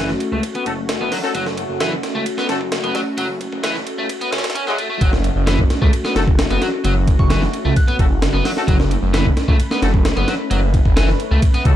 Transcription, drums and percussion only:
0.09 snare soft
0.20 ride medium
0.43 kick loud
0.43 ride medium
0.55 ride soft
0.66 kick medium
0.66 ride medium
0.89 snare loud
0.89 ride medium
1.12 snare soft
1.12 open hi-hat medium
1.24 snare soft
1.35 kick loud
1.35 ride medium
1.46 snare soft
1.57 ride medium
1.80 snare loud
1.80 ride medium
1.92 kick medium
2.03 snare medium
2.03 ride medium
2.15 kick medium
2.26 ride medium
2.38 snare medium
2.49 snare medium
2.49 ride medium
2.61 kick loud
2.72 snare loud
2.72 ride medium
2.84 ride soft
2.95 snare medium
2.95 ride medium
3.18 ride medium
3.41 kick medium
3.41 ride medium
3.52 kick medium
3.64 snare loud
3.64 ride medium
3.75 snare soft
3.87 ride medium
4.09 kick loud
4.09 ride medium
4.21 ride soft
4.33 snare medium
4.33 ride medium
4.38 snare medium
4.38 ride medium
4.44 snare loud
4.44 ride medium
4.50 snare medium
4.50 ride medium
4.55 kick loud
4.55 ride medium
4.67 snare soft
4.78 ride medium
5.01 kick loud
5.01 ride medium
5.13 snare soft
5.24 ride medium
5.47 snare loud
5.47 ride medium
5.59 kick loud
5.70 snare soft
5.70 ride medium
5.82 kick loud
5.93 ride medium
6.05 snare medium
6.16 snare medium
6.16 ride medium
6.28 kick loud
6.39 snare loud
6.39 ride medium
6.50 ride soft
6.62 snare medium
6.62 ride medium
6.84 ride medium
7.08 kick medium
7.08 ride medium
7.19 kick medium
7.30 snare loud
7.30 ride medium
7.42 snare soft
7.53 ride medium
7.76 kick loud
7.76 ride medium
7.88 ride soft
7.99 kick loud
7.99 ride medium
8.22 snare loud
8.22 ride medium
8.45 snare soft
8.45 open hi-hat medium
8.57 snare medium
8.68 kick loud
8.68 ride medium
8.80 snare soft
8.91 ride medium
9.14 snare loud
9.14 ride medium
9.25 kick medium
9.37 snare medium
9.37 ride medium
9.48 kick loud
9.60 ride medium
9.71 snare medium
9.82 snare medium
9.82 ride medium
9.94 kick loud
10.05 snare loud
10.05 ride medium
10.17 ride soft
10.28 snare medium
10.28 ride medium
10.51 ride medium
10.74 kick loud
10.74 ride medium
10.85 kick medium
10.97 snare loud
10.97 ride medium
11.09 snare soft
11.20 ride medium
11.42 kick loud
11.42 ride medium
11.54 ride soft
11.65 kick loud
11.65 ride medium

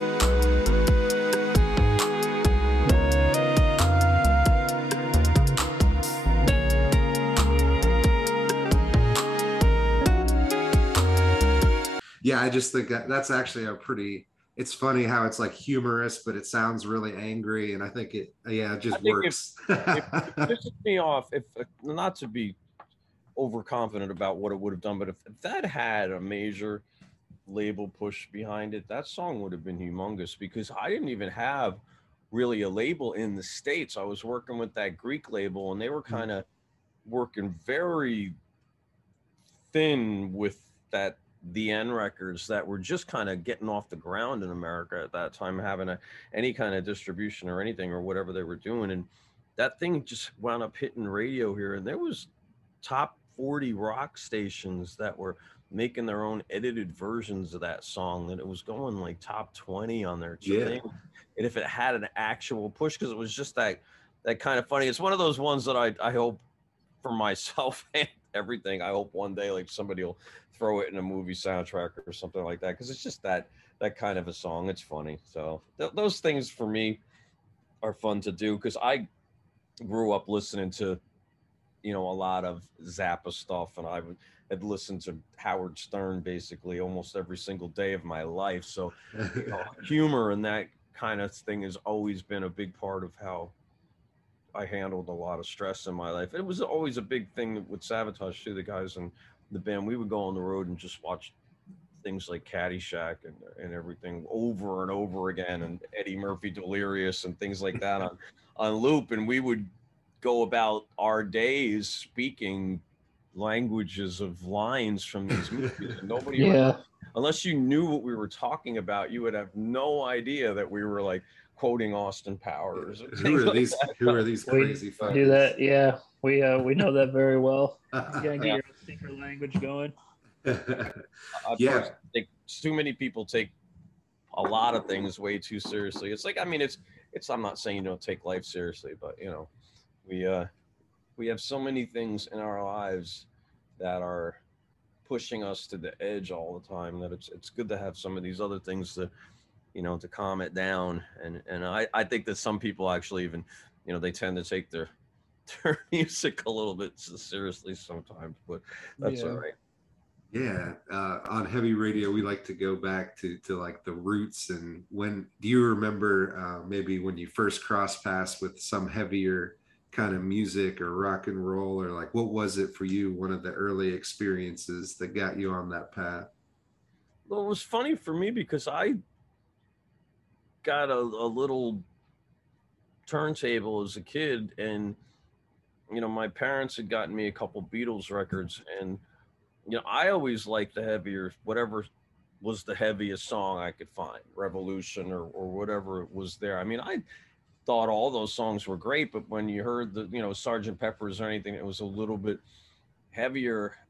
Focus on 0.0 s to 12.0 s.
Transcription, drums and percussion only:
0.21 clap loud
0.21 closed hi-hat medium
0.42 closed hi-hat soft
0.66 closed hi-hat soft
0.87 kick loud
0.87 closed hi-hat soft
1.10 closed hi-hat medium
1.33 cross-stick medium
1.33 closed hi-hat medium
1.55 kick medium
1.55 closed hi-hat medium
1.77 kick loud
2.00 clap loud
2.00 closed hi-hat medium
2.23 closed hi-hat medium
2.45 kick medium
2.45 closed hi-hat medium
2.89 kick loud
2.89 closed hi-hat medium
3.12 closed hi-hat medium
3.34 closed hi-hat medium
3.57 kick loud
3.57 closed hi-hat medium
3.79 clap loud
3.79 closed hi-hat medium
4.01 closed hi-hat soft
4.25 closed hi-hat soft
4.46 kick medium
4.46 closed hi-hat soft
4.69 closed hi-hat medium
4.91 cross-stick medium
4.91 closed hi-hat medium
5.14 closed hi-hat medium
5.25 closed hi-hat medium
5.36 kick loud
5.36 closed hi-hat medium
5.47 closed hi-hat medium
5.58 clap loud
5.58 closed hi-hat medium
5.80 kick loud
5.80 closed hi-hat medium
6.03 open hi-hat medium
6.48 kick loud
6.48 closed hi-hat medium
6.70 closed hi-hat medium
6.92 kick loud
6.92 closed hi-hat medium
7.15 closed hi-hat medium
7.37 clap loud
7.37 closed hi-hat medium
7.59 closed hi-hat soft
7.83 closed hi-hat soft
8.04 kick loud
8.04 closed hi-hat soft
8.27 closed hi-hat medium
8.49 cross-stick medium
8.49 closed hi-hat medium
8.71 kick loud
8.71 closed hi-hat medium
8.94 kick loud
9.16 clap loud
9.16 closed hi-hat medium
9.39 closed hi-hat medium
9.61 kick medium
9.61 closed hi-hat medium
10.06 kick loud
10.06 closed hi-hat medium
10.28 closed hi-hat medium
10.50 closed hi-hat medium
10.73 kick loud
10.73 closed hi-hat medium
10.95 clap loud
10.95 closed hi-hat medium
11.17 closed hi-hat soft
11.41 closed hi-hat soft
11.62 kick loud
11.62 closed hi-hat medium
11.85 closed hi-hat medium

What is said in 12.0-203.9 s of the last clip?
yeah I just think that that's actually a pretty it's funny how it's like humorous but it sounds really angry and I think it yeah it just works. if, if it pisses me off if uh, not to be overconfident about what it would have done but if, if that had a major label push behind it, that song would have been humongous because I didn't even have really a label in the States. I was working with that Greek label and they were mm. kind of working very thin with that the N records that were just kind of getting off the ground in America at that time, having a, any kind of distribution or anything or whatever they were doing. And that thing just wound up hitting radio here. And there was top 40 rock stations that were making their own edited versions of that song that it was going like top 20 on their yeah. thing. And if it had an actual push, because it was just that that kind of funny. It's one of those ones that I, I hope for myself and everything. I hope one day like somebody will throw it in a movie soundtrack or something like that. Cause it's just that that kind of a song. It's funny. So th- those things for me are fun to do because I grew up listening to you know, a lot of Zappa stuff, and I would had listened to Howard Stern basically almost every single day of my life. So, you know, humor and that kind of thing has always been a big part of how I handled a lot of stress in my life. It was always a big thing with Savatage too. The guys in the band, we would go on the road and just watch things like Caddyshack and, and everything over and over again, and Eddie Murphy Delirious and things like that on on loop. And we would go about our days speaking languages of lines from these movies, and nobody, yeah. unless you knew what we were talking about, you would have no idea that we were like quoting Austin Powers. Who are like these? That. Who are these crazy? We do that, yeah. We uh, we know that very well. You gotta get yeah. your secret language going. yeah, think too many people take a lot of things way too seriously. It's like I mean, it's it's. I'm not saying you don't take life seriously, but you know, we uh we have so many things in our lives that are pushing us to the edge all the time that it's it's good to have some of these other things to you know to calm it down and and I I think that some people actually even you know they tend to take their their music a little bit seriously sometimes but that's yeah. all right yeah, uh, on heavy radio, we like to go back to to like the roots. And when do you remember uh, maybe when you first cross paths with some heavier kind of music or rock and roll, or like what was it for you? One of the early experiences that got you on that path. Well, it was funny for me because I got a, a little turntable as a kid, and you know my parents had gotten me a couple Beatles records and you know, I always liked the heavier, whatever was the heaviest song I could find, Revolution or, or whatever it was there. I mean, I thought all those songs were great, but when you heard the, you know, Sergeant Pepper's or anything, it was a little bit heavier.